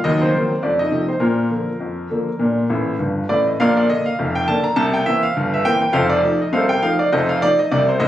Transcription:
0.04 0.30 D#2 medium
0.04 0.22 F#3 medium
0.04 0.21 D#4 medium
0.04 0.21 D#5 loud
0.22 0.61 C4 medium
0.22 0.62 C5 medium
0.34 0.51 D#3 medium
0.34 0.51 F#3 medium
0.34 0.51 A#3 medium
0.63 0.89 F2 medium
0.63 0.81 A3 medium
0.63 0.79 D4 medium
0.63 0.80 D5 medium
0.79 1.08 D#4 medium
0.79 1.04 D#5 medium
0.91 1.08 C3 medium
0.91 1.09 F3 medium
0.91 1.09 A3 medium
1.08 1.22 C4 medium
1.08 1.22 C5 medium
1.20 1.47 A#2 medium
1.20 1.49 A#3 medium
1.20 1.39 D4 soft
1.20 2.96 F4 medium
1.20 2.96 A#4 medium
1.50 1.68 D3 soft
1.50 1.68 F3 soft
1.50 1.68 A#3 soft
1.80 2.07 F2 medium
2.10 2.27 D3 soft
2.10 2.27 F3 soft
2.10 2.28 A#3 medium
2.39 2.66 A#2 medium
2.39 2.58 D4 soft
2.70 2.93 A1 medium
2.70 2.93 A2 medium
2.99 3.22 G1 medium
2.99 3.22 G2 medium
3.29 3.52 A1 medium
3.29 3.52 A2 medium
3.29 3.47 D5 medium
3.47 3.60 D#5 medium
3.60 3.85 A#1 medium
3.60 3.85 A#2 loud
3.60 3.76 A#4 medium
3.60 3.75 D5 medium
3.60 3.77 F5 loud
3.77 3.90 D5 loud
3.90 4.06 D3 medium
3.90 4.07 A#3 medium
3.90 4.06 D4 medium
3.90 4.06 D#5 loud
4.06 4.34 F5 loud
4.19 4.44 F1 medium
4.19 4.44 F2 medium
4.35 4.48 G5 loud
4.48 4.64 D3 medium
4.48 4.64 A#3 medium
4.48 4.65 D4 medium
4.48 4.65 A5 loud
4.64 4.77 A#5 medium
4.76 5.02 C2 medium
4.76 5.02 C3 loud
4.76 4.94 A5 loud
4.94 5.07 G5 loud
5.06 5.23 E3 medium
5.06 5.23 A#3 medium
5.06 5.23 C4 medium
5.06 5.23 E5 loud
5.23 5.51 F5 loud
5.37 5.62 G1 medium
5.37 5.62 G2 medium
5.54 5.66 E5 medium
5.65 5.82 E3 medium
5.65 5.82 A#3 medium
5.65 5.82 C4 medium
5.65 5.80 G5 loud
5.82 5.95 G5 medium
5.93 6.19 F1 medium
5.93 6.19 F2 loud
5.93 6.10 A4 medium
5.93 6.10 C5 medium
5.93 6.11 F5 loud
6.09 6.39 D5 loud
6.23 6.40 F3 medium
6.23 6.40 A3 medium
6.23 6.40 D#4 medium
6.42 6.54 D#5 medium
6.53 6.78 C2 medium
6.53 6.78 C3 medium
6.53 6.69 A4 medium
6.53 6.69 C5 medium
6.53 6.70 F5 loud
6.69 6.83 G5 loud
6.83 6.99 F3 medium
6.83 6.99 A3 medium
6.83 6.99 D#4 medium
6.83 7.00 F5 loud
6.99 7.12 D5 medium
7.12 7.38 F1 medium
7.12 7.38 F2 loud
7.12 7.29 A4 medium
7.12 7.29 C5 medium
7.12 7.29 D#5 loud
7.29 7.42 F5 loud
7.42 7.59 F3 medium
7.42 7.59 A3 medium
7.42 7.59 D#4 medium
7.42 7.59 D5 loud
7.59 7.72 D#5 medium
7.71 7.97 C2 medium
7.71 7.96 C3 medium
7.71 7.88 D5 loud
7.89 8.01 C5 medium
8.00 8.07 A1 loud
8.00 8.07 A2 loud
8.00 8.07 D#5 loud

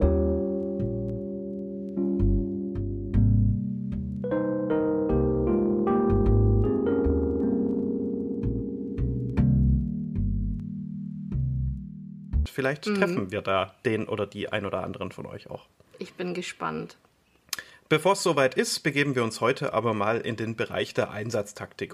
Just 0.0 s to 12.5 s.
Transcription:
0.02 0.36 D#2 loud
0.02 1.15 G3 medium
0.02 1.15 C#4 soft
0.02 1.15 F4 medium
0.02 0.77 G4 medium
0.02 0.76 C#5 medium
0.79 1.14 A#1 medium
1.97 2.32 G3 medium
1.97 2.32 C#4 soft
1.97 2.32 F4 medium
2.19 2.34 G1 medium
2.75 3.09 G1 medium
3.14 3.48 G#1 loud
3.14 6.21 C3 soft
3.14 6.21 G3 medium
3.14 5.09 A#3 medium
3.92 4.26 D#2 medium
4.24 4.30 B4 medium
4.31 4.67 D#4 medium
4.31 4.67 C5 medium
4.70 5.06 D#4 medium
4.70 5.10 A#4 loud
5.09 5.43 C2 medium
5.09 5.27 A#3 medium
5.09 5.27 G4 medium
5.47 5.66 G#3 medium
5.47 5.65 F4 medium
5.87 6.61 A#3 medium
5.87 6.67 G4 loud
6.10 6.24 G1 medium
6.26 6.60 G#1 loud
6.64 6.76 C4 medium
6.64 6.74 G#4 medium
6.86 8.39 C#4 medium
6.86 8.38 A#4 medium
7.04 7.38 D#2 medium
7.42 7.96 G3 soft
7.42 7.97 A#3 medium
7.42 7.96 C4 medium
8.43 8.57 A#1 medium
8.98 9.32 B1 medium
9.37 9.71 C2 loud
9.37 12.44 D#3 medium
9.37 12.45 G3 medium
9.37 12.45 A#3 medium
10.15 10.49 G1 medium
11.32 11.66 C2 medium
12.33 12.46 D2 medium

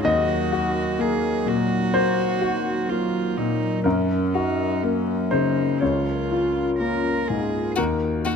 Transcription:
0.04 1.90 D#2 medium
0.04 5.81 F#3 medium
0.04 3.81 D#4 medium
0.04 1.02 F#4 medium
0.04 5.79 A#4 medium
0.04 1.91 D#5 medium
0.52 1.29 F#4 soft
0.99 1.75 A#3 soft
0.99 1.50 G#4 medium
1.46 2.22 A#2 soft
1.46 2.91 F#4 medium
1.94 2.70 A#3 soft
1.94 3.80 C5 medium
2.41 3.17 F#4 soft
2.89 3.65 A#3 soft
2.89 3.39 F4 soft
3.37 3.85 A#2 soft
3.37 3.85 D#4 soft
3.84 5.77 F#2 soft
3.84 7.78 C#4 medium
3.84 4.36 C#4 soft
3.84 5.27 A#4 soft
4.34 4.85 D#4 soft
4.34 5.12 F#4 soft
4.84 5.62 A#3 soft
4.84 5.33 C#4 soft
5.31 5.82 C#3 soft
5.31 5.82 D#4 soft
5.31 5.77 C5 soft
5.80 7.74 C#2 soft
5.80 6.70 F4 soft
5.80 7.78 F4 soft
5.80 7.74 A#4 soft
5.80 6.76 C#5 soft
6.31 7.10 F4 soft
6.80 7.58 A#3 soft
6.80 7.29 A#4 soft
7.28 7.78 G#2 soft
7.28 7.76 G#4 soft
7.76 8.35 D#2 medium
7.76 7.84 A#3 soft
7.76 8.35 D#4 soft
7.76 7.84 F#4 soft
7.76 8.35 F#4 medium
7.76 8.35 A#4 medium
8.25 8.33 A#3 soft
8.25 8.33 F#4 soft

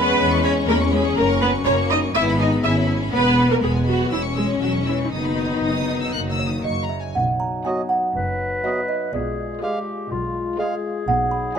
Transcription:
0.00 0.14 E2 medium
0.00 1.12 G#3 medium
0.00 0.42 B3 medium
0.00 0.18 C#4 medium
0.00 2.10 C#4 medium
0.00 0.42 B4 loud
0.07 0.19 C#6 medium
0.18 0.62 E2 medium
0.18 1.63 C#4 medium
0.18 0.30 B5 medium
0.31 0.43 C#6 medium
0.42 0.51 C#4 medium
0.42 0.52 C#5 medium
0.42 0.55 B5 medium
0.56 0.68 C#6 medium
0.68 1.11 E2 medium
0.68 0.76 A#3 medium
0.68 0.76 A#4 loud
0.68 0.79 B5 medium
0.80 0.92 C#6 medium
0.92 1.00 G#3 medium
0.92 1.16 G#4 medium
0.92 1.04 B5 medium
1.04 1.17 C#6 medium
1.17 1.60 F#1 medium
1.17 2.15 F#3 medium
1.17 1.25 A#3 medium
1.17 1.41 A#4 loud
1.17 1.28 A#5 medium
1.28 1.41 C#6 medium
1.41 1.50 B3 medium
1.41 1.49 B4 medium
1.41 1.53 A#5 medium
1.53 1.66 C#6 medium
1.66 2.09 F#1 medium
1.66 2.14 A#3 medium
1.66 1.74 C#4 medium
1.66 1.74 C#5 loud
1.66 1.78 A#5 medium
1.78 1.90 C#6 medium
1.90 1.98 D#4 medium
1.90 1.99 D#5 medium
1.90 2.02 A#5 soft
2.02 2.15 C#6 medium
2.14 2.58 G#1 medium
2.14 2.96 G#3 medium
2.14 2.96 B3 medium
2.14 2.63 B3 medium
2.14 2.39 E4 medium
2.14 2.23 E5 loud
2.14 2.26 G#5 medium
2.27 2.39 B5 medium
2.40 2.63 D#4 medium
2.40 2.48 D#5 medium
2.40 2.52 G#5 medium
2.52 2.64 B5 soft
2.64 3.07 G#1 medium
2.64 3.11 C#4 medium
2.64 2.88 E4 medium
2.64 2.72 E5 medium
2.64 2.75 G#5 medium
2.76 2.88 B5 soft
2.89 3.00 G#5 soft
3.01 3.12 B5 medium
3.12 3.56 E1 medium
3.12 3.58 G#3 medium
3.12 3.46 B3 medium
3.12 3.61 B3 medium
3.12 3.58 B3 medium
3.12 3.47 B4 loud
3.12 3.24 B5 medium
3.25 3.37 G#5 medium
3.38 3.49 B5 soft
3.49 3.61 A#3 medium
3.49 3.55 A#4 medium
3.49 3.62 G#5 soft
3.61 4.05 E1 medium
3.61 3.86 G#3 medium
3.61 4.11 G#3 medium
3.61 4.10 B3 medium
3.61 3.71 G#4 medium
3.61 3.73 B5 medium
3.74 3.86 G#5 soft
3.86 4.10 F#3 medium
3.86 4.11 F#4 medium
3.86 3.98 B5 soft
3.98 4.10 G#5 soft
4.11 4.55 E1 medium
4.11 4.19 E3 medium
4.11 5.10 G#3 medium
4.11 5.12 C#4 medium
4.11 4.20 E4 medium
4.11 4.22 E6 medium
4.23 4.36 C#6 medium
4.35 4.60 G#3 medium
4.35 4.45 G#4 medium
4.35 4.48 E6 medium
4.48 4.61 C#6 soft
4.60 5.06 E1 medium
4.60 4.86 F#3 medium
4.60 4.69 F#4 medium
4.60 4.72 E6 soft
4.73 4.86 C#6 soft
4.86 5.11 E3 medium
4.86 4.94 E4 medium
4.86 4.99 E6 soft
4.98 5.12 C#6 soft
5.05 5.12 E4 soft
5.12 5.57 F#1 medium
5.12 6.62 D#3 medium
5.12 6.12 F#3 soft
5.12 6.12 B3 soft
5.12 6.65 D#4 medium
5.12 6.87 D#4 medium
5.12 5.24 D#6 soft
5.24 5.37 B5 soft
5.38 5.50 D#6 soft
5.50 5.63 B5 soft
5.63 6.08 F#1 medium
5.63 5.98 D#6 medium
6.01 6.14 E6 medium
6.13 6.59 F#1 medium
6.13 6.89 F#3 medium
6.13 6.89 A#3 medium
6.13 6.20 F#6 medium
6.31 6.48 E6 medium
6.39 6.63 C#5 medium
6.48 6.65 D#6 medium
6.64 7.10 F#1 soft
6.64 6.88 D#5 soft
6.64 6.82 C#6 medium
6.83 7.00 A#5 medium
6.89 7.14 E5 medium
7.00 7.17 G#5 soft
7.15 7.56 B1 medium
7.15 7.56 B2 medium
7.15 9.10 F#3 soft
7.15 9.10 D#4 soft
7.15 7.39 F#5 medium
7.40 7.63 A#5 medium
7.65 7.82 F#3 soft
7.65 8.03 B3 soft
7.65 8.03 F#4 medium
7.65 8.02 D#5 medium
7.65 7.82 D#5 soft
7.65 7.88 G#5 medium
7.89 8.60 F#5 medium
8.15 8.54 F#1 medium
8.15 8.54 F#2 medium
8.15 9.10 B4 medium
8.64 8.80 F#3 soft
8.64 9.02 B3 soft
8.64 9.02 F#4 medium
8.64 9.01 D#5 soft
8.64 8.81 D#5 soft
8.64 8.87 E5 medium
8.88 9.12 D#5 medium
9.13 9.52 B1 medium
9.13 9.52 B2 medium
9.13 11.04 G#3 soft
9.13 11.04 F4 soft
9.13 9.61 G#4 medium
9.13 10.30 D5 medium
9.62 9.78 G#3 soft
9.62 9.98 G#3 medium
9.62 9.98 F4 soft
9.62 10.09 G4 medium
9.62 9.98 B4 medium
9.62 9.79 F5 soft
10.11 10.49 B1 medium
10.11 10.49 B2 medium
10.11 10.58 F4 medium
10.59 10.75 G#3 soft
10.59 10.95 G#3 soft
10.59 10.95 F4 medium
10.59 11.55 G#4 medium
10.59 10.95 B4 medium
10.59 10.75 F5 soft
11.08 11.46 B1 medium
11.08 11.46 B2 medium
11.08 11.59 F#3 medium
11.08 11.59 D#4 medium
11.08 11.30 F#5 medium
11.31 11.54 B5 medium
11.55 11.59 D#4 medium
11.55 11.59 G#5 medium

